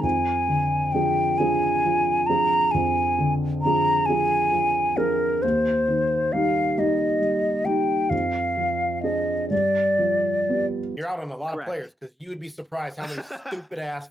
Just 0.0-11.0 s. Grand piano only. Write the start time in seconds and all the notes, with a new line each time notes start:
0.03 F2
0.48 D3
0.94 F3 D4 G#4
1.40 F3 D4 G#4
1.85 F3
2.29 F3 D4 G#4
2.74 F2
3.19 D3
3.65 F3 D4 G#4
4.09 F3 D4 G#4
4.52 F3
4.98 F3 D4 G#4
5.44 D#2
5.88 D#3
6.33 G3 D#4 G4
6.78 G3 D#4 G4
7.20 G3
7.65 G3 D#4 G4
8.11 F2
8.57 F3
9.04 D4 G#4
9.51 G2
9.99 F3
10.49 B3 G4